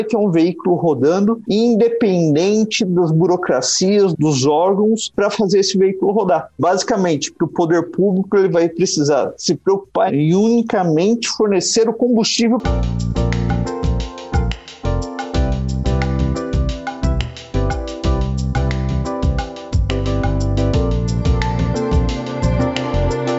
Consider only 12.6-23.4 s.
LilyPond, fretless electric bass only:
\new Staff \with { instrumentName = "Fretless electric bass" } { \clef bass \time 4/4 \key bes \major \tempo 4 = 89 bes,,8. bes,,8. r16 bes,,16 r8 bes,,16 r8 f,,16 r8 | c,8. c,8. r16 c,16 r8 c,16 r8 g,,16 r8 | c,8. c,8. r16 c,16 r8 g,,8. g,,8. | bes,,8. bes,,8. r16 bes,,16 r8 bes,,16 r8 f,,16 r8 | }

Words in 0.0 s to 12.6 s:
ter um veículo rodando, independente das burocracias, dos órgãos, para fazer esse veículo rodar. Basicamente, para o poder público, ele vai precisar se preocupar em unicamente fornecer o combustível